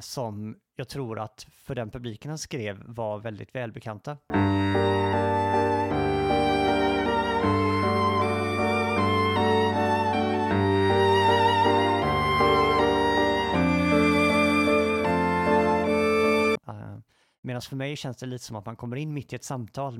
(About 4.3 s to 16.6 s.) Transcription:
<<
  \new Staff \with { instrumentName = "Violin" } { \time 4/4 \key g \minor \tempo 4 = 78 bes''4 a''4 g''4. bes''8 | c'''4 d'''4 c'''8 bes''8 a''8 g''16 a''16 | bes''2 c'''4 bes''4 | d'''2 a''4 d'''4 | }
  \new Staff \with { instrumentName = "Cello" } { \time 4/4 \key g \minor r2 g'4 bes'8 bes'8 | a'8 g'8 fis'8 bes'8 a'4 fis'4 | g'4 bes'8 f'8 g'8 a'8 bes'8 d'8~ | d'2 f'4 a'4 | }
  \new Staff \with { instrumentName = "Grand piano" } { \time 4/4 \key g \minor g,8 <bes d' g'>8 <bes d' g'>8 <bes d' g'>8 d,8 <bes d' g'>8 <bes d' g'>8 <bes d' g'>8 | g,8 <a d' fis'>8 <a d' fis'>8 <a d' fis'>8 g,8 <a d' fis'>8 <a d' fis'>8 <a d' fis'>8 | g,8 <bes d' g'>8 <bes d' g'>8 <bes d' g'>8 d,8 <bes d' g'>8 <bes d' g'>8 <bes d' g'>8 | f,8 <a d' a'>8 <a d' a'>8 <a d' a'>8 f,8 <a d' a'>8 <a d' a'>8 <a d' a'>8 | }
>>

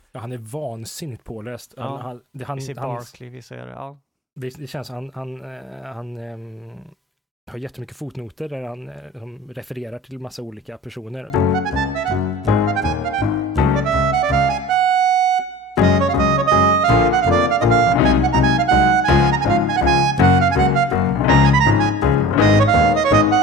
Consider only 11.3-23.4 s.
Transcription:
<<
  \new Staff \with { instrumentName = "Bandoneon" } { \time 3/4 \key fis \minor \tempo 4 = 163 r8 fis''16 gis''16 a''8 e''16 fis''8 r8. | r8 eis''16 g''16 gis''8 eis''16 g''8 r8. | r8 d''16 e''8. fis''16 d''16 eis''8 gis''8 | fis''2 r4 |
\key fis \major dis''8 cis''16 eis''16 dis''8 cis''16 dis''4 eis''16~ | eis''8 fis''16 eis''16 d''8 eis''16 dis''16 eis''8. r16 | gis''8 fis''16 ais''16 gis''8 eis''16 fis''4 gis''16~ | gis''8 ais''16 gis''16 eis''8 gis''16 fis''16 gis''8. r16 |
fis''8 eis''16 gis''16 fis''8 eis''8 r4 | ais''8 gis''16 b''16 ais''8 gis''8 r4 | dis''8 cis''16 eis''8. dis''16 cis''16 dis''8 fis''8 | }
  \new Staff \with { instrumentName = "Grand piano" } { \clef bass \time 3/4 \key fis \minor <fis, fis a cis' a'>8 r8 <cis, cis>8 r8 <fis, fis>8 r8 | <gis,, gis, dis gis bis gis'>8 r8 <dis,, dis,>8 r8 <gis,, gis,>8 r8 | <cis, cis fis a cis' a'>8 r8 <cis, cis>8 r8 <cis, cis>8 r8 | r2. |
\key fis \major <fis, fis gis cis' gis'>8 r8 <cis, cis fis gis cis' gis'>8 r8 <fis, fis gis cis' gis'>8 r8 | <ais,, ais, d eis ais eis'>8 r8 <eis,, eis, d eis ais eis'>8 r8 <ais,, ais, d eis ais eis'>8 r32 a,,32 ais,,32 b,,32 | <bis,, bis, fis gis dis'>8 r8 <bis,, bis, fis gis dis'>8 r8 <bis,, bis, fis gis dis'>8 r8 | <cis, cis eis gis eis'>8 r8 <gis,, gis, cis eis gis eis'>8 r8 <cis, cis eis gis eis'>8 r8 |
<fis, cis fis ais fis'>8 r8 <cis, cis fis ais fis'>8 r8 <fis, cis fis ais fis'>8 r32 ais,,32 b,,32 bis,,32 | <cis, cis eis gis cis' gis'>8 r8 <gis,, gis, eis gis cis' gis'>8 r8 <cis, cis eis gis cis' gis'>8 r32 eis,,32 fis,,32 g,,32 | <gis,, gis, dis gis b gis'>8 r8 <dis,, dis, dis gis b gis'>8 r8 <gis,, gis, dis gis b gis'>8 r8 | }
  \new Staff \with { instrumentName = "Double bass" } { \clef bass \time 3/4 \key fis \minor fis,,8 r8 cis,8 r8 fis,,8 r8 | gis,,8 r8 dis,8 r8 gis,,8 r8 | cis,8 r8 cis,8 r8 cis,8 r8 | r2. |
\key fis \major fis,,8 r8 cis,8 r8 fis,,8 r8 | ais,,8 r8 eis,,8 r8 ais,,8 ais,,8 | bis,,8 r8 bis,,8 r8 bis,,8 r8 | cis,8 r8 gis,,8 r8 cis,8 r8 |
fis,,8 r8 cis,8 r8 fis,,8 b,,8 | cis,8 r8 gis,,8 r8 cis,8 fis,,8 | gis,,8 r8 dis,8 r8 gis,,8 r8 | }
>>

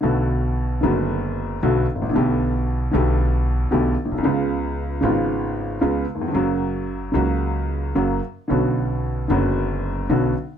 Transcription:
<<
  \new Staff \with { instrumentName = "Upright piano" } { \clef bass \time 4/4 \key b \minor \tempo 4 = 113 <b,, b, d a b fis'>4. <fis,, fis, d a b fis'>4. <b,, b, d a b fis'>8 r32 gis,,32 a,,32 ais,,32 | <b,, b, d a b g'>4. <b,, b, d a b g'>4. <b,, b, d a b g'>8 r32 ais,,32 b,,32 c,32 | <cis, cis gis b eis'>4. <gis,, gis, cis gis b eis'>4. <cis, cis gis b eis'>8 r32 dis,32 e,32 eis,32 | <fis, cis fis ais fis'>4. <cis, cis fis ais fis'>4. <fis, cis fis ais fis'>8 r8 |
<b,, b, d b cis' fis'>4. <fis,, fis, d b cis' fis'>4. <b,, b, d b cis' fis'>8 r8 | }
  \new Staff \with { instrumentName = "Upright bass" } { \clef bass \time 4/4 \key b \minor b,,4~ b,,16. r32 fis,,4~ fis,,16. r32 b,,16. r16 gis,,32 a,,32 ais,,32 | b,,4~ b,,16. r32 b,,4~ b,,16. r32 b,,16. r16 ais,,32 b,,32 c,32 | cis,4~ cis,16. r32 gis,,4~ gis,,16. r32 cis,16. r8 r32 | fis,,4~ fis,,16. r32 cis,4~ cis,16. r32 fis,,16. r8 r32 |
b,,4~ b,,16. r32 fis,,4~ fis,,16. r32 b,,16. r8 r32 | }
>>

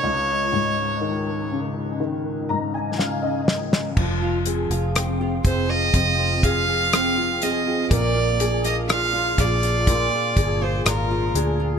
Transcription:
<<
  \new Staff \with { instrumentName = "Violin" } { \time 4/4 \key f \minor \tempo 4 = 61 des''4. r2 r8 | r4. c''16 ees''8. f''4 ees''8 | d''8. ees''16 f''8 d''4~ d''16 c''16 bes'8. r16 | }
  \new Staff \with { instrumentName = "Grand piano" } { \time 4/4 \key f \minor << { r2 r8 bes''16 aes''16 f''16 ees''8. | r1 | r1 | } \\ { des,8 aes,8 ees8 des8 ees8 aes,8 des4 | f8 aes'8 c'8 aes'8 c'8 aes'8 c'8 aes'8 | bes8 aes'8 f'8 aes'8 f'8 aes'8 f'8 aes'8 | } >> }
  \new Staff \with { instrumentName = "Nylon-string guitar" } { \time 4/4 \key f \minor r1 | f16 f'16 c'16 f'16 c'16 f'16 c'16 f'16 f16 f'16 c'16 f'16 c'16 f'16 c'16 f'16 | bes,16 f'16 d'16 f'16 d'16 f'16 d'16 f'16 bes,16 f'16 d'16 f'16 d'16 f'16 d'16 f'16 | }
  \new Staff \with { instrumentName = "Fingered electric bass" } { \clef bass \time 4/4 \key f \minor r1 | f,,8. f,,8. f,,8 f,,2 | bes,,4. bes,,8. r16 g,,8 aes,,8 d,8 | }
  \new DrumStaff \with { instrumentName = "Drums" } \drummode { \time 4/4 r4 r4 r4 sn8 sn16 sn16 | <cymc bd>8 hh16 hh16 <hh ss>8 <hh bd>8 <hh bd>8 <hh bd>8 <hh ss>8 hh8 | <hh bd>8 hh16 hh16 <hh ss>8 <hh bd>16 hh16 <hh bd>8 <hh bd>8 <hh ss>8 hh8 | }
>>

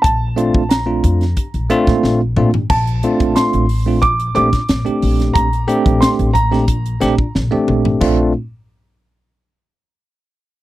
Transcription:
<<
  \new Staff \with { instrumentName = "Grand piano" } { \time 4/4 \key bes \major \tempo 4 = 90 a''4 bes''2 r4 | a''4 c'''4 d'''8 d'''4. | bes''4 c'''8 bes''4. r4 | r1 | }
  \new Staff \with { instrumentName = "Tine electric piano" } { \time 4/4 \key bes \major r8 <a c' d' f'>16 r8 <a c' d' f'>8 r16 <d' g'>16 r16 <a c' d' f'>8. r16 <a c' d' f'>16 r16 | r8 <a c' d' f'>4 r16 <a c' d' f'>16 r8 <a c' d' g'>16 r8 <a c' d' g'>8.~ | <a c' d' g'>16 r16 <a c' d' g'>4 r16 <a c' d' g'>16 r8 <a c' d' g'>16 d'16 r16 <a c' d' g'>8. | <a c' d' f'>8 r2. r8 | }
  \new Staff \with { instrumentName = "Upright bass" } { \clef bass \time 4/4 \key bes \major bes,,8. bes,,8. f,8 r16 bes,,16 r16 bes,16 bes,,8 bes,16 r16 | bes,,8 r16 bes,,16 r16 a,,8 bes,,8. bes,,16 r16 bes,,16 r16 bes,,8 | bes,,8 r16 bes,,16 r16 a,,8 bes,,8. bes,,16 r16 bes,,16 r16 bes,,8 | bes,,8 r2. r8 | }
  \new DrumStaff \with { instrumentName = "Drums" } \drummode { \time 4/4 <hh bd>8 hh16 bd16 <hh sn>8 <hh bd>16 <hh sn>16 <hh bd>16 hh16 hh16 <hh bd sn>16 sn8 toml16 tomfh16 | <cymc bd>16 hh16 hh16 <hh bd>16 <hh sn>16 hh16 hho8 <hh bd>16 hh16 hh16 <hh bd sn>16 <hh sn>16 hh16 hho16 <hh sn>16 | <hh bd>16 hh16 hh16 <hh bd>16 <hh sn>16 hh16 <hh bd>16 sn16 <hh bd>16 hh16 <hh sn>16 bd16 sn16 tommh16 toml16 tomfh16 | <cymc bd>4 r4 r4 r4 | }
>>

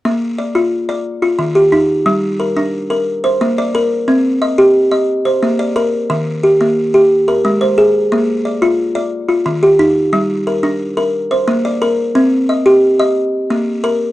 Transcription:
\new Staff \with { instrumentName = "Kalimba" } { \time 12/8 \key bes \mixolydian \tempo 4. = 119 << { r4 d''4. r4 f'4 g'4. | r4 bes'4. r4 c''4 d''4. | r4 ees''4. r4 c''4 d''4. | r4 g'4. r4 bes'4 c''4. |
r4 d''4. r4 f'4 g'4. | r4 bes'4. r4 c''4 d''4. | r4 ees''4. r2. r8 | } \\ { bes4 r8 f'4 d''8 r4 ees4 ees'4 | g4 r8 d'4 bes'8 r4 bes4 bes'4 | c'4 r8 g'4 ees''8 r4 bes4 bes'4 | ees4 r8 bes4 g'8 r4 aes4 aes'4 |
bes4 r8 f'4 d''8 r4 ees4 ees'4 | g4 r8 d'4 bes'8 r4 bes4 bes'4 | c'4 r8 g'4 ees''8 r4 bes4 bes'4 | } >> }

